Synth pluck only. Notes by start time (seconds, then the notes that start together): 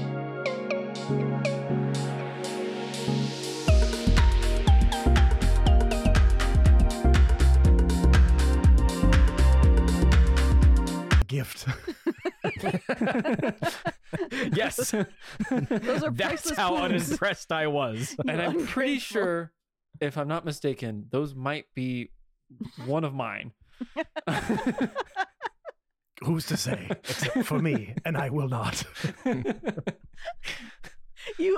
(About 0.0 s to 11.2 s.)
Already playing: A#4
0.46 C5
0.70 C#5
1.45 C#5
3.68 D#5
4.18 A#5
4.67 G5
4.92 G5
5.17 G5
5.67 F5
5.91 D#5
6.06 D#5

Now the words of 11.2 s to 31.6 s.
gift. yes. Those are That's how clues. unimpressed I was. and I'm pretty sure, if I'm not mistaken, those might be one of mine. Who's to say? Except for me, and I will not. You